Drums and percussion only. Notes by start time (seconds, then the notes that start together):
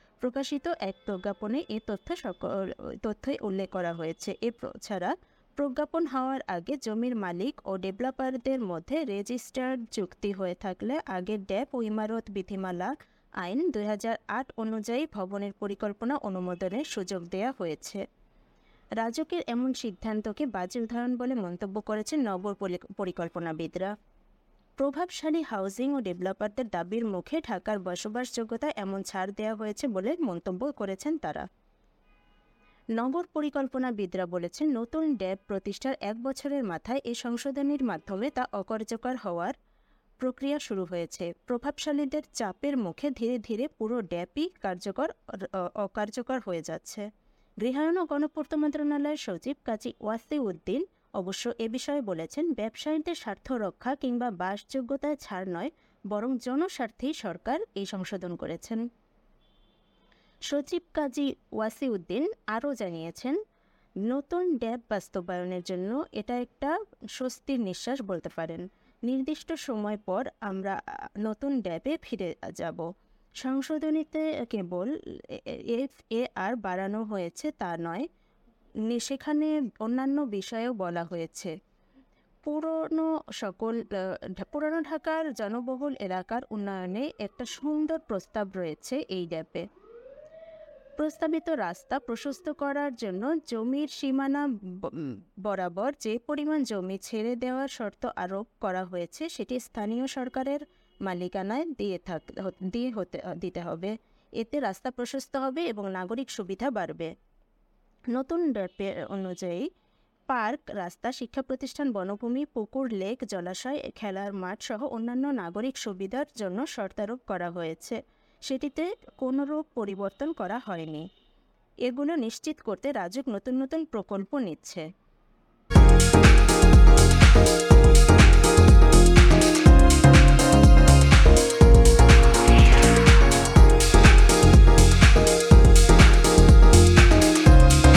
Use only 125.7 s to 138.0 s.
125.76 kick, tambourine, shaker
125.89 closed hi-hat
126.00 snare, open hi-hat, tambourine, shaker
126.13 closed hi-hat, tambourine
126.24 kick, snare, clap, tambourine, shaker
126.38 snare, closed hi-hat, tambourine
126.48 open hi-hat, tambourine, shaker
126.62 closed hi-hat, tambourine
126.73 kick, tambourine, shaker
126.87 tambourine
126.97 open hi-hat, tambourine, shaker
127.10 snare, closed hi-hat, tambourine
127.22 kick, snare, clap, open hi-hat, tambourine
127.35 tambourine
127.46 open hi-hat, tambourine, shaker
127.60 closed hi-hat, tambourine
127.71 kick, tambourine, shaker
127.84 kick, closed hi-hat
127.95 snare, open hi-hat, tambourine, shaker
128.09 closed hi-hat, tambourine
128.19 kick, snare, clap, tambourine, shaker
128.33 snare, closed hi-hat, tambourine
128.44 open hi-hat, tambourine, shaker
128.57 closed hi-hat, tambourine
128.68 kick, tambourine, shaker
128.81 tambourine
128.92 open hi-hat, tambourine, shaker
129.06 closed hi-hat, tambourine
129.17 kick, snare, clap, tambourine, shaker
129.30 snare, tambourine, shaker
129.41 snare, open hi-hat, tambourine, shaker
129.54 snare, closed hi-hat, tambourine, shaker
129.66 kick, tambourine, shaker
129.79 closed hi-hat
129.90 snare, open hi-hat, tambourine, shaker
130.03 closed hi-hat, tambourine
130.14 kick, snare, clap, tambourine, shaker
130.28 snare, closed hi-hat, tambourine
130.39 open hi-hat, tambourine, shaker
130.52 closed hi-hat, tambourine
130.63 kick, tambourine, shaker
130.78 tambourine
130.87 open hi-hat, tambourine, shaker
131.01 snare, closed hi-hat, tambourine
131.12 kick, snare, clap, open hi-hat, tambourine
131.25 tambourine
131.37 open hi-hat, tambourine, shaker
131.50 closed hi-hat, tambourine
131.61 kick, tambourine, shaker
131.74 kick, closed hi-hat, tambourine
131.85 snare, open hi-hat, tambourine, shaker
131.98 closed hi-hat, tambourine
132.10 kick, snare, clap, tambourine, shaker
132.23 snare, closed hi-hat, tambourine
132.34 open hi-hat, tambourine, shaker
132.48 closed hi-hat, tambourine
132.59 kick, snare, tambourine, shaker
132.65 snare, shaker
132.72 snare, tambourine, shaker
132.78 snare, shaker
132.82 open hi-hat, tambourine, shaker
132.96 closed hi-hat, tambourine
133.07 kick, snare, clap, tambourine, shaker
133.21 tambourine
133.31 snare, open hi-hat, tambourine, shaker
133.45 closed hi-hat, tambourine
133.56 kick, tambourine, shaker
133.70 closed hi-hat
133.80 snare, open hi-hat, ride, tambourine, shaker
133.94 closed hi-hat
134.05 kick, snare, clap, tambourine, shaker
134.18 snare, closed hi-hat, tambourine
134.29 open hi-hat, ride, tambourine, shaker
134.43 closed hi-hat, tambourine
134.53 kick, tambourine, shaker
134.67 tambourine
134.78 open hi-hat, ride, tambourine, shaker
134.91 snare, closed hi-hat, tambourine
135.02 kick, snare, clap, open hi-hat, tambourine
135.16 tambourine
135.27 open hi-hat, ride, tambourine, shaker
135.40 closed hi-hat, tambourine
135.51 kick, tambourine, shaker
135.65 kick, closed hi-hat
135.76 snare, open hi-hat, ride, tambourine, shaker
135.89 closed hi-hat, tambourine
135.99 kick, snare, clap, tambourine, shaker
136.13 snare, closed hi-hat, tambourine
136.24 open hi-hat, ride, tambourine, shaker
136.37 closed hi-hat, tambourine
136.49 kick, tambourine, shaker
136.63 tambourine
136.73 open hi-hat, ride, tambourine, shaker
136.86 closed hi-hat, tambourine
136.97 kick, snare, clap, tambourine, shaker
137.11 snare, tambourine, shaker
137.21 snare, open hi-hat, ride, tambourine, shaker
137.35 snare, closed hi-hat, tambourine, shaker
137.46 kick, tambourine, shaker
137.60 closed hi-hat
137.70 snare, open hi-hat, ride, tambourine, shaker
137.84 closed hi-hat, tambourine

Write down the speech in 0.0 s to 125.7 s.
প্রকাশিত এক প্রজ্ঞাপনে এ তথ্য সকল তথ্যই উল্লেখ করা হয়েছে। এ ছাড়া প্রজ্ঞাপন হওয়ার আগে জমির মালিক ও ডেভেলপারদের মধ্যে রেজিস্টার্ড চুক্তি হয়ে থাকলে আগে ড্যাপ ও ইমারত বিধিমালা আইন দু হাজার আট অনুযায়ী ভবনের পরিকল্পনা অনুমোদনের সুযোগ দেয়া হয়েছে। রাজকের এমন সিদ্ধান্তকে বাজে উদাহরণ বলে মন্তব্য করেছেন নগর পরিকল্পনাবিদরা। প্রভাবশালী হাউজিং ও ডেভেলপারদের দাবির মুখে ঢাকার বসবাসযোগ্যতা এমন ছাড় দেওয়া হয়েছে বলে মন্তব্য করেছেন তারা। নগর পরিকল্পনাবিদরা বলেছেন, নতুন ড্যাব প্রতিষ্ঠার এক বছরের মাথায় এই সংশোধনীর মাধ্যমে তা অকার্যকর হওয়ার প্রক্রিয়া শুরু হয়েছে। প্রভাবশালীদের চাপের মুখে ধীরে ধীরে পুরো ড্যাপই কার্যকর অকার্যকর হয়ে যাচ্ছে। গৃহায়ণ ও গণপূর্ত মন্ত্রণালয়ের সচিব কাজী ওয়াসি উদ্দিন অবশ্য এ বিষয়ে বলেছেন, ব্যবসায়ীদের স্বার্থ রক্ষা কিংবা বাসযোগ্যতায় ছাড় নয়, বরং জনস্বার্থেই সরকার এই সংশোধন করেছেন। সচিব কাজী ওয়াসি উদ্দিন আরও জানিয়েছেন নতুন ড্যাব বাস্তবায়নের জন্য এটা একটা স্বস্তির নিঃশ্বাস বলতে পারেন। নির্দিষ্ট সময় পর আমরা নতুন ড্যাবে ফিরে যাব। সংশোধনীতে কেবল এফ, এ, আর বাড়ানো হয়েছে তা নয় সেখানে অন্যান্য বিষয়েও বলা হয়েছে। পুরনো সকল পুরনো ঢাকার জনবহুল এলাকার উন্নয়নে একটা সুন্দর প্রস্তাব রয়েছে এই ড্যাবে। প্রস্তাবিত রাস্তা প্রশস্ত করার জন্য জমির সীমানা বরাবর যে পরিমাণ জমি ছেড়ে দেওয়ার শর্ত আরোপ করা হয়েছে, সেটি স্থানীয় সরকারের মালিকানায় দিয়ে থাক দিয়ে হতে দিতে হবে। এতে রাস্তা প্রশস্ত হবে এবং নাগরিক সুবিধা বাড়বে। নতুন অনুযায়ী পার্ক, রাস্তা, শিক্ষা প্রতিষ্ঠান, বনভূমি, পুকুর, লেক, জলাশয়, খেলার মাঠ সহ অন্যান্য নাগরিক সুবিধার জন্য শর্তারোপ করা হয়েছে। সেটিতে কোনোরূপ পরিবর্তন করা হয়নি। এগুলো নিশ্চিত করতে রাজুক নতুন নতুন প্রকল্প নিচ্ছে।